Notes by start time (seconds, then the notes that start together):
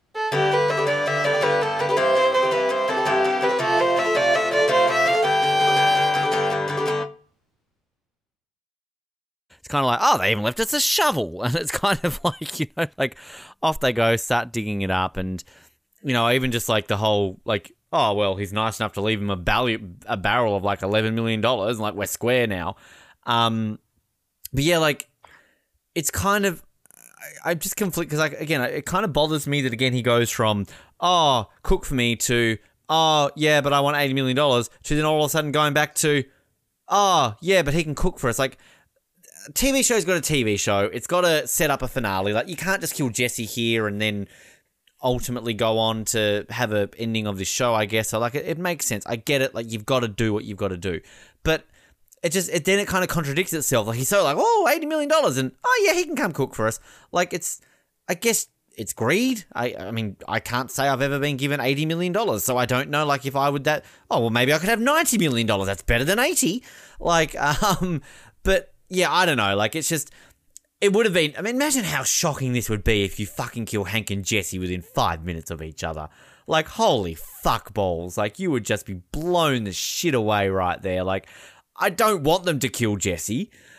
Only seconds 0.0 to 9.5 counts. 0.15 A4
0.32 G2 D3 B3 G4
0.51 G2 D3 B3 G4 B4
0.68 G2 D3 B3 G4 E5
0.77 D3 B3 G4
0.87 G2 D3 B3 G4 D5
1.06 G2 D3 B3 G4 E5
1.24 G2 D3 B3 G4 D5
1.33 D3 B3 G4
1.41 G2 D3 B3 G4 B4
1.61 G2 D3 B3 G4 A4
1.79 G2 D3 B3 G4 B4
1.89 D3 B3 G4 B4
1.97 G2 E3 C4 G4 C5
2.15 G2 E3 C4 G4
2.34 G2 E3 C4 G4 C5
2.43 E3 C4 G4
2.51 G2 E3 C4 G4 B4
2.69 G2 E3 C4 G4 C5
2.88 G2 E3 C4 G4 A4
2.96 E3 C4 G4
3.05 G2 E3 C4 G4
3.24 G2 E3 C4 G4
3.41 G2 E3 C4 G4 B4
3.49 E3 C4 G4
3.59 C3 F3 A3 F4 A4
3.77 C3 F3 A3 F4 C5
3.96 C3 F3 A3 F4 E5
4.05 F3 A3 F4
4.15 C3 F3 A3 F4 D5
4.34 C3 F3 A3 F4 E5
4.51 C3 F3 A3 F4 D5
4.59 F3 A3 F4
4.68 C3 F3 A3 F4 C5
4.87 C3 F3 A3 F4 E5
5.05 C3 F3 A3 F4 F5
5.13 F3 A3 F4
5.23 G2 D3 B3 G4 G5
5.42 G2 D3 B3 G4
5.59 G2 D3 B3 G4
5.67 D3 B3 G4
5.77 G2 D3 B3 G4
5.95 G2 D3 B3 G4
6.14 G2 D3 B3 G4
6.23 D3 B3 G4
6.32 G2 D3 B3 G4
6.50 G2 D3 B3 G4
6.68 G2 D3 B3 G4
6.77 D3 B3 G4
6.86 G2 D3 B3 G4